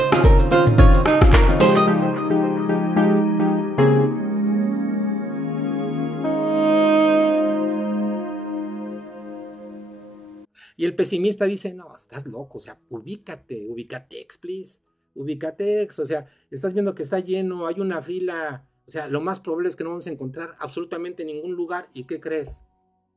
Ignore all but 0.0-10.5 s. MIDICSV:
0, 0, Header, 1, 6, 480
1, 0, Start_track
1, 0, Key_signature, -4, "major"
1, 0, Tempo, 545455
1, 1648, Time_signature, 4, 2, 24, 8
1, 9200, End_track
2, 0, Start_track
2, 0, Title_t, "Nylon-string guitar"
2, 0, Program_c, 0, 24
2, 115, Note_on_c, 0, 68, 77
2, 191, Note_off_c, 0, 68, 0
2, 215, Note_on_c, 0, 70, 90
2, 322, Note_off_c, 0, 70, 0
2, 455, Note_on_c, 0, 72, 81
2, 562, Note_off_c, 0, 72, 0
2, 695, Note_on_c, 0, 73, 84
2, 882, Note_off_c, 0, 73, 0
2, 1175, Note_on_c, 0, 70, 93
2, 1282, Note_off_c, 0, 70, 0
2, 1415, Note_on_c, 0, 72, 83
2, 1522, Note_off_c, 0, 72, 0
2, 1554, Note_on_c, 0, 75, 91
2, 1631, Note_off_c, 0, 75, 0
2, 9200, End_track
3, 0, Start_track
3, 0, Title_t, "Alto saxophone"
3, 0, Program_c, 1, 65
3, 115, Note_on_c, 1, 65, 77
3, 197, Note_off_c, 1, 65, 0
3, 456, Note_on_c, 1, 65, 79
3, 571, Note_off_c, 1, 65, 0
3, 938, Note_on_c, 1, 63, 88
3, 1052, Note_off_c, 1, 63, 0
3, 5497, Note_on_c, 1, 63, 100
3, 6897, Note_off_c, 1, 63, 0
3, 9200, End_track
4, 0, Start_track
4, 0, Title_t, "Ambient pad"
4, 0, Program_c, 2, 92
4, 0, Note_on_c, 2, 49, 80
4, 0, Note_on_c, 2, 63, 76
4, 0, Note_on_c, 2, 65, 87
4, 0, Note_on_c, 2, 72, 72
4, 1372, Note_off_c, 2, 65, 0
4, 1372, Note_off_c, 2, 72, 0
4, 1391, Note_off_c, 2, 49, 0
4, 1391, Note_off_c, 2, 63, 0
4, 1406, Note_on_c, 2, 67, 74
4, 1407, Note_on_c, 2, 53, 83
4, 1407, Note_on_c, 2, 63, 76
4, 1408, Note_on_c, 2, 56, 90
4, 3308, Note_off_c, 2, 53, 0
4, 3308, Note_off_c, 2, 63, 0
4, 3308, Note_off_c, 2, 67, 0
4, 3309, Note_off_c, 2, 56, 0
4, 3329, Note_on_c, 2, 61, 86
4, 3330, Note_on_c, 2, 56, 80
4, 3330, Note_on_c, 2, 58, 76
4, 4517, Note_off_c, 2, 56, 0
4, 4517, Note_off_c, 2, 58, 0
4, 4517, Note_off_c, 2, 61, 0
4, 4528, Note_on_c, 2, 61, 65
4, 4529, Note_on_c, 2, 51, 70
4, 4529, Note_on_c, 2, 65, 65
4, 4529, Note_on_c, 2, 68, 79
4, 5477, Note_off_c, 2, 65, 0
4, 5478, Note_off_c, 2, 61, 0
4, 5479, Note_off_c, 2, 51, 0
4, 5479, Note_off_c, 2, 68, 0
4, 5488, Note_on_c, 2, 56, 80
4, 5488, Note_on_c, 2, 63, 75
4, 5488, Note_on_c, 2, 65, 72
4, 5489, Note_on_c, 2, 72, 90
4, 8271, Note_off_c, 2, 65, 0
4, 8272, Note_off_c, 2, 56, 0
4, 8272, Note_off_c, 2, 63, 0
4, 8273, Note_off_c, 2, 72, 0
4, 9200, End_track
5, 0, Start_track
5, 0, Title_t, "Synth keys"
5, 0, Program_c, 3, 88
5, 105, Note_on_c, 3, 51, 78
5, 107, Note_on_c, 3, 60, 71
5, 108, Note_on_c, 3, 61, 73
5, 110, Note_on_c, 3, 65, 89
5, 422, Note_off_c, 3, 51, 0
5, 424, Note_off_c, 3, 60, 0
5, 424, Note_off_c, 3, 61, 0
5, 425, Note_off_c, 3, 65, 0
5, 446, Note_on_c, 3, 51, 79
5, 448, Note_on_c, 3, 60, 73
5, 450, Note_on_c, 3, 61, 69
5, 451, Note_on_c, 3, 65, 86
5, 671, Note_off_c, 3, 51, 0
5, 672, Note_off_c, 3, 60, 0
5, 673, Note_off_c, 3, 61, 0
5, 674, Note_off_c, 3, 65, 0
5, 685, Note_on_c, 3, 51, 101
5, 687, Note_on_c, 3, 60, 88
5, 689, Note_on_c, 3, 61, 86
5, 691, Note_on_c, 3, 65, 107
5, 876, Note_off_c, 3, 51, 0
5, 877, Note_off_c, 3, 60, 0
5, 878, Note_off_c, 3, 61, 0
5, 879, Note_off_c, 3, 65, 0
5, 1064, Note_on_c, 3, 51, 79
5, 1066, Note_on_c, 3, 60, 69
5, 1067, Note_on_c, 3, 61, 68
5, 1069, Note_on_c, 3, 65, 86
5, 1236, Note_off_c, 3, 51, 0
5, 1237, Note_off_c, 3, 60, 0
5, 1237, Note_off_c, 3, 61, 0
5, 1239, Note_off_c, 3, 65, 0
5, 1305, Note_on_c, 3, 51, 78
5, 1307, Note_on_c, 3, 60, 72
5, 1308, Note_on_c, 3, 61, 76
5, 1310, Note_on_c, 3, 65, 88
5, 1405, Note_on_c, 3, 53, 98
5, 1407, Note_on_c, 3, 56, 90
5, 1409, Note_on_c, 3, 63, 90
5, 1410, Note_on_c, 3, 67, 107
5, 1476, Note_off_c, 3, 51, 0
5, 1477, Note_off_c, 3, 60, 0
5, 1478, Note_off_c, 3, 61, 0
5, 1479, Note_off_c, 3, 65, 0
5, 1630, Note_off_c, 3, 53, 0
5, 1631, Note_off_c, 3, 56, 0
5, 1632, Note_off_c, 3, 63, 0
5, 1633, Note_off_c, 3, 67, 0
5, 1645, Note_on_c, 3, 53, 94
5, 1647, Note_on_c, 3, 56, 88
5, 1649, Note_on_c, 3, 63, 85
5, 1650, Note_on_c, 3, 67, 105
5, 1836, Note_off_c, 3, 53, 0
5, 1837, Note_off_c, 3, 56, 0
5, 1838, Note_off_c, 3, 63, 0
5, 1839, Note_off_c, 3, 67, 0
5, 2024, Note_on_c, 3, 53, 77
5, 2026, Note_on_c, 3, 56, 71
5, 2027, Note_on_c, 3, 63, 70
5, 2029, Note_on_c, 3, 67, 87
5, 2342, Note_off_c, 3, 53, 0
5, 2343, Note_off_c, 3, 56, 0
5, 2344, Note_off_c, 3, 63, 0
5, 2345, Note_off_c, 3, 67, 0
5, 2364, Note_on_c, 3, 53, 80
5, 2367, Note_on_c, 3, 56, 70
5, 2368, Note_on_c, 3, 63, 71
5, 2370, Note_on_c, 3, 67, 88
5, 2590, Note_off_c, 3, 53, 0
5, 2591, Note_off_c, 3, 56, 0
5, 2592, Note_off_c, 3, 63, 0
5, 2593, Note_off_c, 3, 67, 0
5, 2606, Note_on_c, 3, 53, 95
5, 2607, Note_on_c, 3, 56, 89
5, 2609, Note_on_c, 3, 63, 86
5, 2611, Note_on_c, 3, 67, 107
5, 2796, Note_off_c, 3, 53, 0
5, 2797, Note_off_c, 3, 56, 0
5, 2798, Note_off_c, 3, 63, 0
5, 2799, Note_off_c, 3, 67, 0
5, 2985, Note_on_c, 3, 53, 80
5, 2986, Note_on_c, 3, 56, 70
5, 2988, Note_on_c, 3, 63, 72
5, 2990, Note_on_c, 3, 67, 84
5, 3156, Note_off_c, 3, 53, 0
5, 3157, Note_off_c, 3, 56, 0
5, 3158, Note_off_c, 3, 63, 0
5, 3159, Note_off_c, 3, 67, 0
5, 3325, Note_on_c, 3, 49, 95
5, 3326, Note_on_c, 3, 58, 90
5, 3328, Note_on_c, 3, 60, 87
5, 3330, Note_on_c, 3, 68, 105
5, 3550, Note_off_c, 3, 49, 0
5, 3551, Note_off_c, 3, 58, 0
5, 3552, Note_off_c, 3, 60, 0
5, 3553, Note_off_c, 3, 68, 0
5, 9200, End_track
6, 0, Start_track
6, 0, Title_t, "Drums"
6, 107, Note_on_c, 9, 82, 59
6, 108, Note_on_c, 9, 37, 117
6, 195, Note_off_c, 9, 82, 0
6, 196, Note_off_c, 9, 37, 0
6, 208, Note_on_c, 9, 82, 76
6, 210, Note_on_c, 9, 36, 96
6, 296, Note_off_c, 9, 82, 0
6, 298, Note_off_c, 9, 36, 0
6, 345, Note_on_c, 9, 82, 53
6, 433, Note_off_c, 9, 82, 0
6, 444, Note_on_c, 9, 82, 53
6, 532, Note_off_c, 9, 82, 0
6, 584, Note_on_c, 9, 82, 46
6, 588, Note_on_c, 9, 45, 101
6, 672, Note_off_c, 9, 82, 0
6, 676, Note_off_c, 9, 45, 0
6, 689, Note_on_c, 9, 36, 122
6, 689, Note_on_c, 9, 82, 82
6, 777, Note_off_c, 9, 36, 0
6, 777, Note_off_c, 9, 82, 0
6, 826, Note_on_c, 9, 82, 60
6, 914, Note_off_c, 9, 82, 0
6, 929, Note_on_c, 9, 37, 97
6, 1017, Note_off_c, 9, 37, 0
6, 1068, Note_on_c, 9, 36, 98
6, 1069, Note_on_c, 9, 82, 53
6, 1071, Note_on_c, 9, 37, 104
6, 1156, Note_off_c, 9, 36, 0
6, 1157, Note_off_c, 9, 82, 0
6, 1159, Note_off_c, 9, 37, 0
6, 1168, Note_on_c, 9, 36, 88
6, 1168, Note_on_c, 9, 82, 80
6, 1169, Note_on_c, 9, 39, 96
6, 1256, Note_off_c, 9, 36, 0
6, 1256, Note_off_c, 9, 82, 0
6, 1257, Note_off_c, 9, 39, 0
6, 1307, Note_on_c, 9, 82, 58
6, 1395, Note_off_c, 9, 82, 0
6, 1410, Note_on_c, 9, 46, 81
6, 1410, Note_on_c, 9, 82, 58
6, 1498, Note_off_c, 9, 46, 0
6, 1498, Note_off_c, 9, 82, 0
6, 1539, Note_on_c, 9, 82, 58
6, 1627, Note_off_c, 9, 82, 0
6, 9200, End_track
0, 0, End_of_file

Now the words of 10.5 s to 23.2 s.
Y el pesimista dice, no, estás loco, o sea, ubícate, ubícatex, please, ubícatex, o sea, estás viendo que está lleno, hay una fila, o sea, lo más probable es que no vamos a encontrar absolutamente ningún lugar, ¿y qué crees?